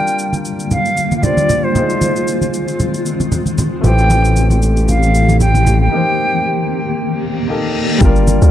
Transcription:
Already playing: D3 G3 A#3 D4 F4 A#4 G5
0.07 shaker
0.19 shaker
0.33 high conga, shaker
0.45 shaker
0.60 shaker
0.71 F5, low conga, shaker
0.85 shaker
0.97 shaker
1.11 high conga, shaker
1.17 F5
1.22 G3 D4 F4 C5 D5, low conga, shaker
1.37 high conga, shaker
1.49 low conga, shaker
1.64 C5
1.72 D#3 G3 G#3 C4 D#4, low conga, shaker
1.76 G#3 F4 C5
1.90 shaker
2.01 high conga, shaker
2.16 shaker
2.28 shaker
2.41 high conga, shaker
2.54 shaker
2.68 shaker
2.80 low conga, shaker
2.94 shaker
3.06 shaker
3.20 high conga, shaker
3.32 low conga, shaker
3.46 high conga, shaker
3.58 low conga, shaker
3.81 A1 E3 A3 G4 G5, low conga, shaker
3.85 G4 C5
3.98 shaker
4.10 high conga, shaker
4.25 shaker
4.36 shaker
4.50 high conga, shaker
4.62 shaker
4.77 shaker
4.88 F5, low conga, shaker
5.03 shaker
5.15 shaker
5.29 high conga, shaker
5.40 G5, low conga, shaker
5.54 high conga, shaker
5.67 low conga, shaker
5.81 G5
5.89 D#3 A#3 D#4
5.94 G4 C5
6.97 reverse cymbal
7.48 A#3 D#4 G4 A4
7.98 G1 G3 A#3 D4, kick, low conga, shaker
8.03 F4 A#4
8.16 shaker
8.27 high conga, shaker
8.42 D2, shaker

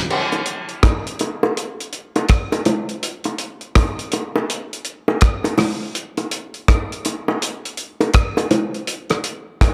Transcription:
0.10 crash
0.32 closed hi-hat, high bongo
0.46 closed hi-hat
0.69 closed hi-hat
0.83 kick, cross-stick, closed hi-hat, high bongo
1.07 closed hi-hat
1.19 closed hi-hat, high bongo
1.43 high bongo
1.57 closed hi-hat
1.80 closed hi-hat
1.93 closed hi-hat
2.16 closed hi-hat, high bongo
2.29 kick, cross-stick, closed hi-hat
2.52 closed hi-hat, high bongo
2.65 closed hi-hat, low bongo
2.89 closed hi-hat
3.03 closed hi-hat
3.24 closed hi-hat, high bongo
3.38 closed hi-hat
3.61 closed hi-hat
3.75 kick, cross-stick, closed hi-hat, high bongo
3.99 closed hi-hat
4.12 closed hi-hat, high bongo
4.36 high bongo
4.50 closed hi-hat
4.73 closed hi-hat
4.85 closed hi-hat
5.08 high bongo
5.21 kick, cross-stick, closed hi-hat
5.44 closed hi-hat, high bongo
5.58 cross-stick, open hi-hat, low bongo
5.95 closed hi-hat
6.17 closed hi-hat, high bongo
6.31 closed hi-hat
6.54 closed hi-hat
6.68 kick, cross-stick, closed hi-hat, high bongo
6.92 closed hi-hat
7.05 closed hi-hat, high bongo
7.28 high bongo
7.42 closed hi-hat
7.65 closed hi-hat
7.77 closed hi-hat
8.01 closed hi-hat, high bongo
8.14 kick, cross-stick, closed hi-hat
8.37 closed hi-hat, high bongo
8.51 closed hi-hat, low bongo
8.74 closed hi-hat
8.87 closed hi-hat
9.10 cross-stick, closed hi-hat, high bongo
9.24 closed hi-hat
9.61 kick, cross-stick, closed hi-hat, high bongo

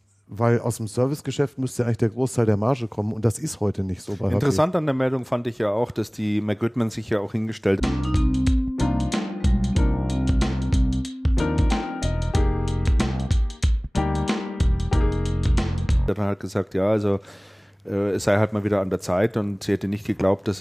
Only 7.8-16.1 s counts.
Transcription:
Already playing: C2 F3 D4 D#4 A#4
7.83 D4, snare, closed hi-hat
8.03 D#4, closed hi-hat
8.14 C4, kick, closed hi-hat
8.34 closed hi-hat
8.47 kick, closed hi-hat
8.67 muted fretless electric bass stroke
8.78 C2 F3 A#3 D4 D#4 F4, closed hi-hat
9.00 closed hi-hat
9.12 G3, snare, closed hi-hat
9.40 G#3, kick
9.44 B1 G3, closed hi-hat
9.64 closed hi-hat
9.73 F3 C4 D4, kick, closed hi-hat
9.77 C2 A#3 D#4 A#4
10.10 C4, closed hi-hat
10.27 kick, closed hi-hat
10.41 snare, closed hi-hat
10.62 closed hi-hat
10.73 C2, kick, closed hi-hat
10.93 closed hi-hat
11.05 closed hi-hat
11.25 muted fretless electric bass stroke, kick
11.37 D#2 F3 D4 D#4 A#4, closed hi-hat
11.58 kick, closed hi-hat
11.70 G5, snare, closed hi-hat
12.02 E1 D#5, closed hi-hat
12.22 closed hi-hat
12.34 F1 A#3 D#4 G4 G#4, kick, closed hi-hat
12.68 closed hi-hat
12.85 kick, closed hi-hat
12.99 C2, snare, closed hi-hat
13.20 closed hi-hat
13.31 kick, closed hi-hat
13.50 closed hi-hat
13.63 kick, closed hi-hat
13.84 muted fretless electric bass stroke
13.95 D2 G3 A#3 D#4 G4, closed hi-hat
14.15 closed hi-hat
14.28 snare, closed hi-hat
14.60 E1, kick, closed hi-hat
14.80 closed hi-hat
14.92 F1 A#3 D#4 G4, kick, closed hi-hat
15.01 G#4
15.12 closed hi-hat
15.26 closed hi-hat
15.43 kick, closed hi-hat
15.57 snare, closed hi-hat
15.78 closed hi-hat
15.89 F1, kick, closed hi-hat

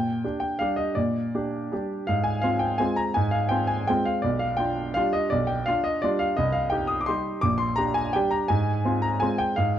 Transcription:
Already playing: A#2 G5
0.24 D4 G4
0.40 G5
0.59 G3 D4 G4 F5
0.76 D#5
0.95 A#2 D5
1.35 D4 G4
1.72 G3 D4 G4
2.07 G#2 F5
2.24 G#5
2.42 C4 F4 F5
2.59 G5
2.78 G#3 C4 F4 G#5
2.96 A#5
3.14 G#2 G#5
3.31 F5
3.49 C4 F4 G5
3.67 G#5
3.87 G#3 C4 F4 G5
4.05 F5
4.22 B1 D5
4.39 F5
4.57 D4 F4 G5
4.94 G3 D4 F4 F5
5.13 D#5
5.30 B1 D5
5.47 G5
5.66 D4 F4 F5
5.84 D#5
6.02 G3 D4 F4 D5
6.19 F5
6.37 C2 D#5
6.52 F5
6.70 D#4 G4 G5
6.87 D#6
7.01 D6
7.06 G3 D#4 G4 C6
7.41 A#1 D6
7.58 C6
7.76 D4 G4 A#5
7.94 G#5
8.13 G3 D4 G4 G5
8.31 A#5
8.48 G#2 G#5
8.85 C4 F4
9.02 A#5
9.20 G#3 C4 F4 G#5
9.38 G5
9.56 G#2 F5

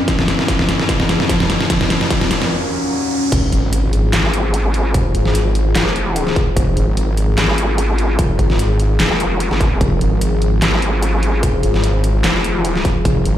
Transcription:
Already playing: F3 C#4, riser
0.08 C#2 G#2 F3, kick, snare, closed hi-hat
0.19 F2, snare
0.28 F2, snare, closed hi-hat
0.39 F2, snare
0.48 F3, kick, snare, closed hi-hat
0.59 F2, snare
0.69 F2, snare, closed hi-hat
0.80 F2, snare
0.89 F3, kick, snare, closed hi-hat
1.00 F2, snare
1.09 F2, snare, closed hi-hat
1.20 F2, snare
1.29 F3, kick, snare, closed hi-hat
1.40 F2, snare
1.50 F2, snare, closed hi-hat
1.61 F2, snare
1.70 D#2 A#2 F3 F#3, kick, snare, closed hi-hat
1.81 F2, snare
1.90 F3, snare, closed hi-hat
2.01 F2, snare
2.10 F3, kick, snare, closed hi-hat
2.21 F2, snare
2.31 F3, snare, closed hi-hat
2.42 F2, snare
3.32 F1 F3 F4 G#4 C5, kick, closed hi-hat, crash, impact
3.52 G#1, closed hi-hat
3.73 closed hi-hat
3.93 closed hi-hat
4.13 G#1, snare, clap, closed hi-hat
4.34 closed hi-hat
4.54 closed hi-hat
4.74 closed hi-hat
4.94 F1, kick, closed hi-hat
5.15 G#1, closed hi-hat
5.25 snare
5.35 closed hi-hat
5.55 closed hi-hat
5.75 F1, snare, clap, closed hi-hat
5.96 closed hi-hat
6.16 closed hi-hat
6.27 snare
6.36 kick, closed hi-hat
6.57 F1 A#4, kick, closed hi-hat
6.77 G#1, closed hi-hat
6.97 closed hi-hat
7.17 closed hi-hat
7.38 G#1, snare, clap, closed hi-hat
7.58 closed hi-hat
7.78 closed hi-hat
7.98 closed hi-hat
8.19 F1, kick, closed hi-hat
8.39 G#1, kick, closed hi-hat
8.50 snare
8.59 closed hi-hat
8.80 closed hi-hat
9.00 F1, snare, clap, closed hi-hat
9.11 F1
9.20 closed hi-hat
9.40 closed hi-hat
9.51 G#1, snare
9.61 kick, closed hi-hat
9.81 F1 C5, kick, closed hi-hat
10.01 G#1, closed hi-hat
10.21 closed hi-hat
10.42 closed hi-hat
10.62 G#1, snare, clap, closed hi-hat
10.82 closed hi-hat
11.03 closed hi-hat
11.23 closed hi-hat
11.43 F1, kick, closed hi-hat
11.63 G#1, closed hi-hat
11.74 snare
11.84 closed hi-hat
12.04 closed hi-hat
12.24 F1, snare, clap, closed hi-hat
12.44 closed hi-hat
12.65 closed hi-hat
12.76 snare
12.85 kick, closed hi-hat
13.05 F1 D#5, kick, closed hi-hat
13.25 G#1, closed hi-hat

